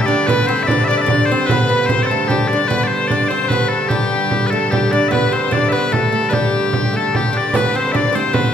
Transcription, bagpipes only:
0.01 E5
0.06 D5
0.27 B4
0.47 C5
0.63 D5 E5
0.84 D5 E5
0.97 D5 E5
1.26 C5
1.46 B4
1.86 C5
2.03 A4 D5
2.28 G4
2.48 D5
2.68 B4
2.84 C5 D5
3.08 D5
3.28 C5
3.48 B4
3.69 A4
3.88 G4
4.47 A4 B4
4.71 G4
4.92 D5
5.08 B4 E5
5.33 C5
5.53 D5
5.69 B4 E5
5.93 A4
6.30 G4 B4
6.96 A4
7.16 G4
7.37 D5
7.56 B4
7.76 C5
7.92 D5 E5
8.15 C5
8.34 B4

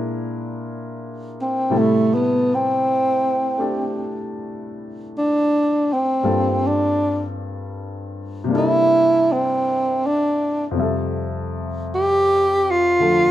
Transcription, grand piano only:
Already playing: A#2 G#3 D4 E4 A#4
1.70 A2 C3 G3 E4 A4
3.57 A3 D4 G4 A4
6.23 G2 G3 A#3 C4 F4 A4
8.44 C3 G3
8.48 A#3 D4
8.53 E4 A4
10.71 F2 C3
10.77 G3 E5
10.82 A4
13.00 D3 F3 A3 A4

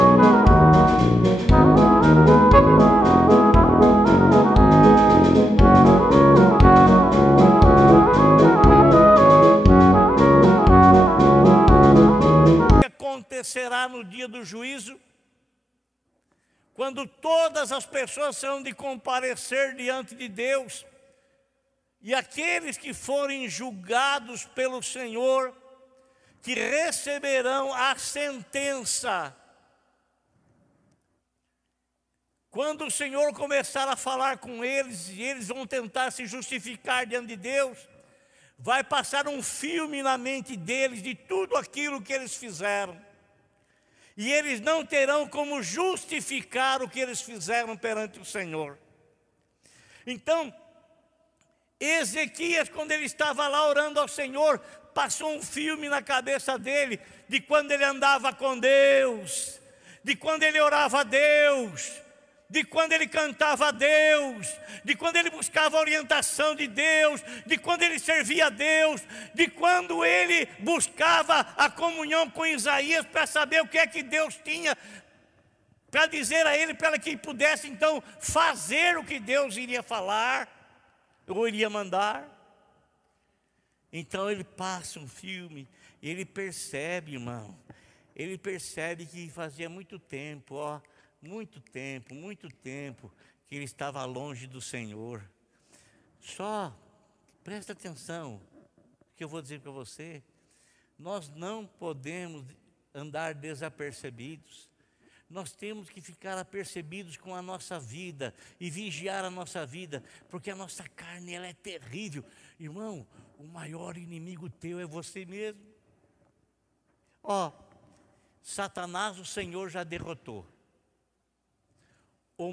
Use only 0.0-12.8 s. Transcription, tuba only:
Already playing: B1
0.47 D#2
0.98 A#1
1.49 G#1
2.02 D#2
2.53 G#1
3.03 F1
3.55 E1
4.06 F#1
4.58 G#1
5.08 F1
5.59 F#1
6.10 C#2
6.59 F#1
7.13 C#2
7.63 C#2
8.14 G#1
8.64 C#2
9.14 G#1
9.64 F#2
10.16 C#2
10.67 F#2
11.17 C#2
11.68 C#2
12.19 D#2
12.70 G#1

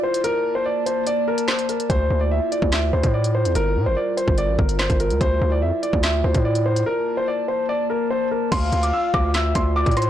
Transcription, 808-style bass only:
1.90 D2
2.10 D2
2.62 D2
2.93 D2
3.04 A2
3.45 E2
3.55 G1
3.76 A#2
3.86 G1
4.28 G1
4.48 A1
4.59 G1
4.90 G1
5.10 D2
5.21 D2
5.41 D2
5.62 F2
5.93 D2
6.24 D2
6.35 A2
8.52 D2
8.72 D2
9.14 D2
9.55 D2
9.86 A2

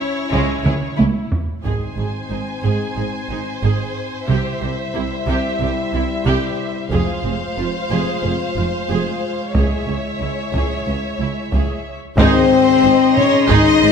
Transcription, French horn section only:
Already playing: C#4
1.64 C4 D#4
4.28 G3 E4
6.91 G#3 F4
9.55 E4
12.19 C4
13.16 C#4
13.50 D#4

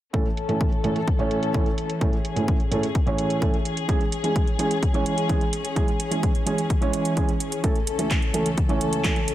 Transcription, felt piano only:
0.13 A2 E3 A3 C#4 A4
0.48 A2 E3 A3 C#4 A4
0.84 A2 E3 A3 C#4 A4
1.19 A2 E3 A3 C#4 C#5
1.54 A2 E3 A3 C#4 A4
2.01 A2 E3 A3 C#4 A4
2.36 A2 E3 A3 C#4 A4
2.71 A2 E3 A3 C#4 A4
3.06 A2 E3 A3 C#4 C#5
3.41 A2 E3 A3 C#4 A4
3.88 E3 G#3 C#4 G#4
4.23 E3 G#3 C#4 G#4
4.59 E3 G#3 C#4 G#4
4.94 E3 G#3 C#4 C#5
5.29 E3 G#3 C#4 G#4
5.76 E3 G#3 C#4 G#4
6.11 E3 G#3 C#4 G#4
6.46 E3 G#3 C#4 G#4
6.81 E3 G#3 C#4 C#5
7.16 E3 G#3 C#4 G#4
7.63 E3 A3 C#4 A4
7.98 E3 A3 C#4 A4
8.34 E3 A3 C#4 A4
8.69 E3 A3 C#4 C#5
9.04 E3 A3 C#4 A4

